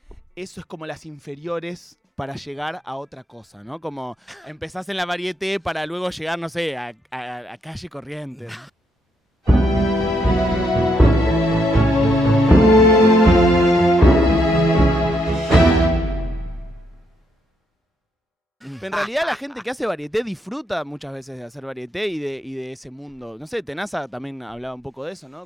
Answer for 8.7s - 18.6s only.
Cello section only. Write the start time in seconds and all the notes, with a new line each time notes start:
9.49 G3
10.25 F#3
11.00 E3
11.75 C#3
12.50 A3
13.27 F3
14.02 E3
15.53 E3